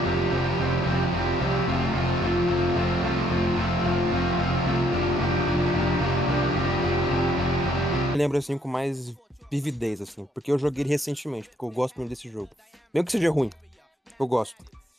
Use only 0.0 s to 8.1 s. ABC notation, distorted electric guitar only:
X:1
M:3/4
L:1/8
Q:1/4=111
K:F
V:1 name="Distorted electric guitar"
[F,G,CG] [F,G,CG] [F,G,CG] [F,G,CG] [F,G,CG] [F,G,CG] | [F,A,CF] [F,A,CF] [F,A,CF] [F,A,CF] [F,A,CF] [F,A,CF] | [F,A,CF] [F,A,CF] [F,A,CF] [F,A,CF] [F,A,CF] [F,A,CF] | [F,B,DG] [F,B,DG] [F,B,DG] [F,B,DG] [F,B,DG] [F,B,DG] |
[F,G,CG] [F,G,CG] [F,G,CG] [F,G,CG] [F,G,CG] [F,G,CG] |]